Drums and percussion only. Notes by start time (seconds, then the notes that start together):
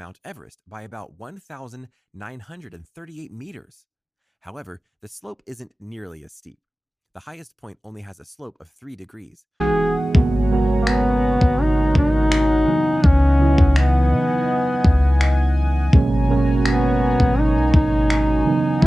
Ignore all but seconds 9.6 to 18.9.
10.15 kick
10.87 finger snap
11.41 kick
11.95 kick
12.32 finger snap
13.04 kick
13.58 kick
13.76 finger snap
14.84 kick
15.21 finger snap
15.93 kick
16.66 finger snap
17.20 kick
17.74 kick
18.10 finger snap
18.82 kick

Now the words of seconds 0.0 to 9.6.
Mount Everest by about 1,938 meters. However, the slope isn't nearly as steep. The highest point only has a slope of 3 degrees,